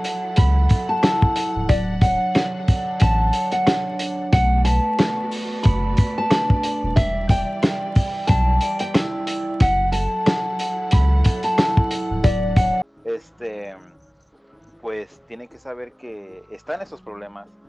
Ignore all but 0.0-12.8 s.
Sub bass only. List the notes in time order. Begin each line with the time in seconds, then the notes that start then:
0.38 C#2
1.55 C#1
1.69 D1
3.02 A1
4.33 B1
5.65 F#1
6.83 D#1
6.97 E1
8.29 B1
9.61 F#1
10.93 C#2
12.10 C#1
12.24 D1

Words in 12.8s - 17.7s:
este pues tienen que saber que están esos problemas,